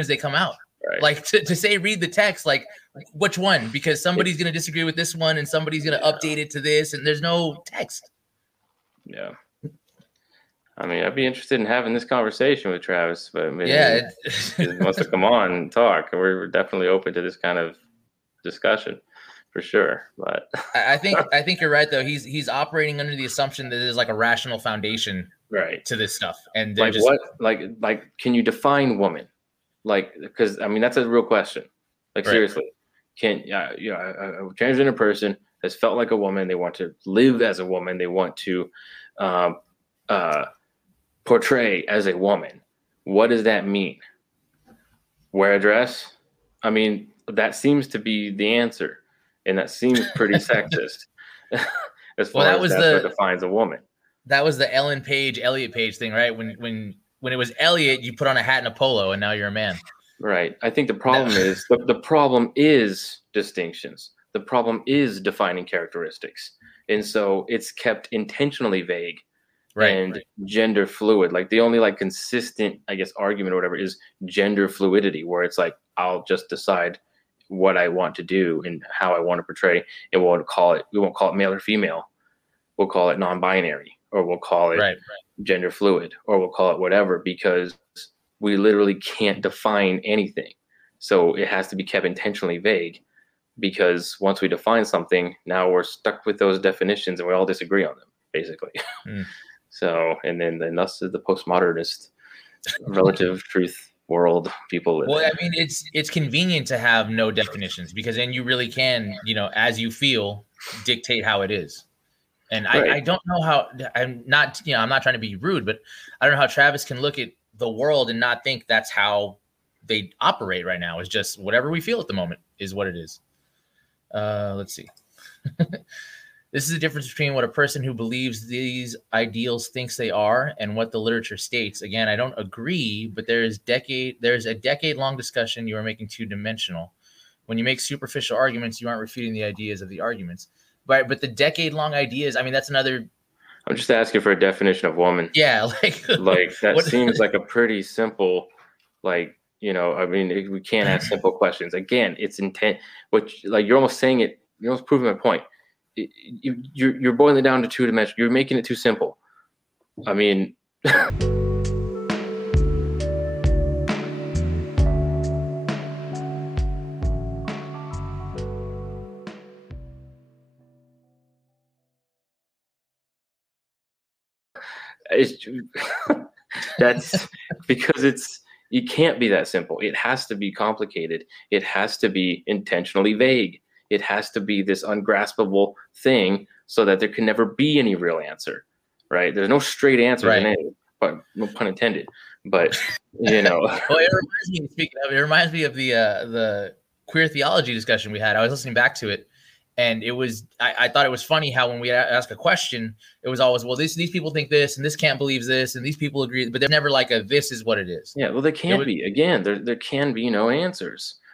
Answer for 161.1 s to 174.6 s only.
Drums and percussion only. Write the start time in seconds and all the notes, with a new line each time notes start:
161.21 closed hi-hat
161.65 closed hi-hat, shaker
162.10 finger snap, snare, closed hi-hat
162.54 kick, shaker
163.00 closed hi-hat
163.44 kick, closed hi-hat, shaker
163.88 finger snap, snare, closed hi-hat
164.35 shaker
164.78 kick, closed hi-hat
165.24 shaker
165.69 snare, closed hi-hat
166.15 shaker
166.57 kick, closed hi-hat
167.03 kick, shaker
167.48 snare, closed hi-hat
167.93 shaker
168.38 closed hi-hat
169.27 snare, closed hi-hat
169.71 kick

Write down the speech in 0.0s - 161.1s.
as they come out. Right. Like to, to say read the text, like which one? Because somebody's going to disagree with this one and somebody's going to update it to this, and there's no text. yeah. I mean, I'd be interested in having this conversation with Travis, but I mean, Yeah. he wants to come on and talk. We're we're definitely open to this kind of discussion for sure. But I I think I think you're right though. He's he's operating under the assumption that there's like a rational foundation right. to this stuff, and like just what like like can you define woman like because i mean that's a real question like Right. seriously can yeah you know a, a transgender person has felt like a woman. They want to live as a woman. They want to um, uh, portray as a woman. What does that mean? Wear a dress? I mean, that seems to be the answer, and that seems pretty sexist. as far Well, that as was the- what defines a woman. That was the Ellen Page, Elliot Page thing, right? When when when it was Elliot, you put on a hat and a polo, and now you're a man. Right. I think the problem is the, the problem is distinctions. The problem is defining characteristics. And so it's kept intentionally vague Right. and gender fluid. Like the only like consistent, I guess, argument or whatever is gender fluidity, where it's like I'll just decide what I want to do and how I want to portray. And we'll call it we won't call it male or female. We'll call it non-binary, or we'll call it right. gender fluid or we'll call it whatever because we literally can't define anything. So it has to be kept intentionally vague because once we define something, now we're stuck with those definitions and we all disagree on them, basically. Hmm. So, and then, then thus is the postmodernist relative truth world people live Well. I mean, it's it's convenient to have no definitions because then you really can, you know, as you feel, dictate how it is. And I, Right. I don't know how I'm not, you know, I'm not trying to be rude, but I don't know how Travis can look at the world and not think that's how they operate right now. Is just whatever we feel at the moment is what it is. Uh, let's see. this is the difference between what a person who believes these ideals thinks they are and what the literature states. Again, I don't agree, but there is decade there's a decade long discussion you are making two dimensional. When you make superficial arguments, you aren't refuting the ideas of the arguments. But but the decade long ideas, I mean, that's another I'm just asking for a definition of woman. yeah, like like that What- seems like a pretty simple like you know i mean it- we can't ask simple questions. Again it's intent which like you're almost saying it you're almost proving my point. It- you, you're, you're boiling it down to two dimensions. You're making it too simple. I mean